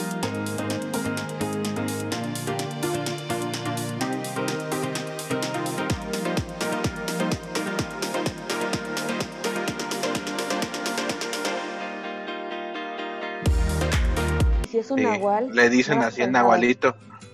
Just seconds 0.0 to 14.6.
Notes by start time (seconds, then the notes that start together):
Already playing: F3 G3 A#3 D#4 F4 G4 A#4 D#5
0.11 closed hi-hat
0.22 G#2 D#3 G#3 A#3 C4 D#4 G#4 A#4 C5, snare, closed hi-hat
0.35 closed hi-hat
0.46 open hi-hat
0.57 G#2 G#3 A#3 C4 D#4 C5, closed hi-hat
0.70 snare, closed hi-hat
0.82 closed hi-hat
0.94 G#3 A#3 C4 D#4 A#4, open hi-hat
1.05 G#2 G#3 A#3 C4 D#4, closed hi-hat
1.17 snare, closed hi-hat
1.29 closed hi-hat
1.40 G#2 G#3 A#3 C4 D#4 G#4, open hi-hat
1.53 closed hi-hat
1.65 snare, closed hi-hat
1.76 G#2 G#3 A#3 C4 D#4 A#4, closed hi-hat
1.88 open hi-hat
2.00 closed hi-hat
2.11 A#2 D3 F3 A#3 D4 F4 D5, snare, closed hi-hat
2.24 closed hi-hat
2.35 open hi-hat
2.47 A#2 F3 A#3 D4 F4 G4, closed hi-hat
2.59 snare, closed hi-hat
2.71 closed hi-hat
2.83 A#3 D4 F4, open hi-hat
2.94 A#2 F3 A#3 D4 F4, closed hi-hat
3.06 snare, closed hi-hat
3.18 closed hi-hat
3.29 A#2 F3 A#3 D4 F4, open hi-hat
3.42 closed hi-hat
3.54 snare, closed hi-hat
3.65 A#2 F3 A#3 D4 F4, closed hi-hat
3.77 open hi-hat
3.89 closed hi-hat
4.00 C3 D#3 G3 C4 D#4 G4 D#5, snare, closed hi-hat
4.13 closed hi-hat
4.24 open hi-hat
4.35 C3 G3 C4 D#4 G4 A#4, closed hi-hat
4.48 snare, closed hi-hat
4.60 closed hi-hat
4.72 C4 D#4 G4, open hi-hat
4.83 C3 G3 C4 D#4 G4, closed hi-hat
4.95 snare, closed hi-hat
5.07 closed hi-hat
5.19 open hi-hat
5.30 C3 G3 C4 D#4 A#4, closed hi-hat
5.42 snare, closed hi-hat
5.54 C4 D#4 F4, closed hi-hat
5.66 open hi-hat
5.77 G3 C4 D#4 G4 A#4, closed hi-hat
5.89 F3 G3 A#3 D#4 F4 A#4 D#5, kick, snare, closed hi-hat, riser
6.02 closed hi-hat
6.13 snare, open hi-hat
6.25 G3 A#3 D#4 F4 C5, closed hi-hat
6.37 kick, snare, closed hi-hat
6.49 closed hi-hat
6.61 G3 A#3 D#4 F4 A#4, snare, open hi-hat
6.72 G3 A#3 D#4 F4, closed hi-hat
6.84 G3 A#3 D#4 F4 A#4, kick, snare, closed hi-hat
6.96 closed hi-hat
7.08 snare, open hi-hat
7.19 G3 A#3 D#4 F4 C5, closed hi-hat
7.32 kick, snare, closed hi-hat
7.43 closed hi-hat
7.55 G3 A#3 D#4 F4 A#4, snare, open hi-hat
7.66 G3 A#3 D#4 F4, closed hi-hat
7.78 D#3 G3 A#3 D#4 F4 A#4 C5 G#5, kick, snare, closed hi-hat
7.91 closed hi-hat
8.02 snare, open hi-hat
8.13 G3 A#3 D#4 F4 C5, closed hi-hat
8.26 kick, snare, closed hi-hat
8.38 closed hi-hat
8.50 G3 A#3 D#4 F4 A#4, snare, open hi-hat
8.61 G3 A#3 D#4 F4, closed hi-hat
8.72 G3 A#3 D#4 F4 A#4, kick, snare, closed hi-hat
8.85 closed hi-hat
8.97 snare, open hi-hat
9.08 G3 A#3 D#4 F4 C5, closed hi-hat
9.20 kick, snare, closed hi-hat
9.32 closed hi-hat
9.44 G3 A#3 D#4 F4 A#4, snare, open hi-hat
9.55 G3 A#3 D#4 F4, closed hi-hat
9.67 D3 G3 A#3 D4 F4 A#4 D5, kick, snare, closed hi-hat
9.79 snare, closed hi-hat
9.91 snare, open hi-hat
10.02 G3 A#3 D4 F4 C5, snare, closed hi-hat
10.14 G3 A#3 D4 F4 A#4, kick, snare, closed hi-hat
10.27 snare, closed hi-hat
10.39 snare, open hi-hat
10.50 G3 A#3 D4 F4 C5, snare, closed hi-hat
10.62 G3 A#3 D4 F4 A#4, kick, snare, closed hi-hat
10.74 snare, closed hi-hat
10.86 snare, open hi-hat
10.97 G3 A#3 D4 F4 C5, snare, closed hi-hat
11.09 G3 A#3 D4 F4 A#4, kick, snare, closed hi-hat
11.21 snare, closed hi-hat
11.33 snare, open hi-hat
11.44 G3 A#3 D4 F4 C5, snare, closed hi-hat
11.56 G3 A#3 D#4 F4
11.80 G3 A#3 D#4 F4
12.03 G3 A#3 D#4 F4
12.27 G3 A#3 D#4 F4
12.51 G3 A#3 D#4 F4, swell
12.74 G3 A#3 D#4 F4
12.98 G3 A#3 D#4 F4
13.21 G3 A#3 D#4 F4
13.46 D#2 D#3 G3 A#3 D#4 F4 G4 A#4, kick, closed hi-hat, crash
13.69 open hi-hat
13.81 D#2 G3 A#3 D#4 F4 C5, closed hi-hat
13.93 kick, clap, closed hi-hat
14.05 closed hi-hat
14.16 D#2 G3 A#3 D#4 F4 A#4, open hi-hat
14.28 closed hi-hat
14.40 kick, closed hi-hat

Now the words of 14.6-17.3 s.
si es un sí, nahual. Le dicen no así sé, en nahualito.